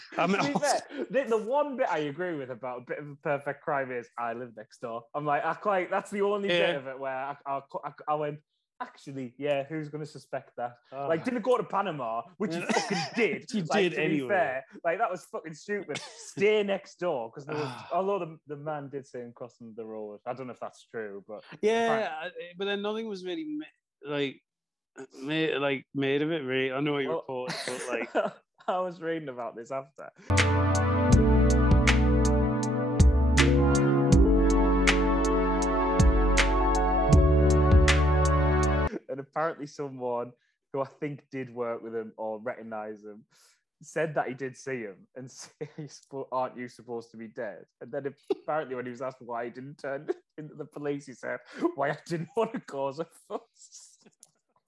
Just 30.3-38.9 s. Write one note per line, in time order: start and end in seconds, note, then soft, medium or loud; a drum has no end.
30.30 31.09 F#2 loud
30.30 31.07 B2 medium
30.30 31.08 A3 medium
30.30 33.34 A3 medium
30.30 34.09 B3 medium
30.30 31.10 D4 medium
30.30 33.33 D4 medium
30.30 31.11 B4 medium
30.37 clap loud
30.37 closed hi-hat medium
30.75 closed hi-hat medium
31.09 31.70 B1 loud
31.09 33.32 B2 medium
31.09 33.33 A3 medium
31.09 kick loud
31.09 closed hi-hat medium
31.16 33.35 D4 medium
31.16 33.37 A4 medium
31.50 closed hi-hat medium
31.71 32.44 B1 medium
31.71 kick medium
31.87 clap loud
31.87 closed hi-hat medium
32.25 closed hi-hat medium
32.63 closed hi-hat medium
33.00 33.72 C#2 medium
33.00 kick loud
33.00 closed hi-hat medium
33.37 34.12 C#3 medium
33.37 34.12 G#3 medium
33.37 34.11 C#4 medium
33.37 34.12 F4 medium
33.37 34.14 F4 medium
33.37 clap loud
33.37 closed hi-hat medium
33.41 33.47 A#4 medium
33.48 34.18 B4 medium
33.75 closed hi-hat medium
34.09 35.96 F#1 loud
34.09 37.07 F#3 medium
34.09 37.10 F#3 medium
34.09 37.09 C#4 medium
34.09 37.10 E4 medium
34.09 37.10 A4 medium
34.09 38.87 C#5 medium
34.09 kick loud
34.09 closed hi-hat medium
34.15 37.10 E4 medium
34.15 34.23 G4 medium
34.25 37.15 A4 medium
34.50 closed hi-hat medium
34.87 clap loud
34.87 closed hi-hat medium
35.25 closed hi-hat medium
35.62 closed hi-hat medium
36.00 37.08 F#1 medium
36.00 kick medium
36.00 closed hi-hat medium
36.37 clap loud
36.37 closed hi-hat medium
36.60 36.75 F#5 medium
36.60 36.75 A5 medium
36.75 36.96 F#5 medium
36.75 closed hi-hat medium
36.98 37.17 C#5 medium
36.98 37.33 E5 medium
37.09 38.87 D3 medium
37.09 38.87 D4 medium
37.13 37.70 D2 loud
37.13 38.87 D3 medium
37.13 38.87 A3 medium
37.13 38.87 F#4 medium
37.13 kick loud
37.13 closed hi-hat medium
37.18 38.87 C#5 medium
37.50 closed hi-hat medium
37.72 38.87 D2 medium
37.72 kick medium
37.88 clap loud
37.88 closed hi-hat medium
38.25 closed hi-hat medium
38.63 closed hi-hat medium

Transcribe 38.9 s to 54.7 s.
and apparently someone who I think did work with him or recognize him said that he did see him and say, "Spo- "Aren't you supposed to be dead?" And then apparently, when he was asked why he didn't turn into the police, he said, "Why I didn't want to cause a fuss."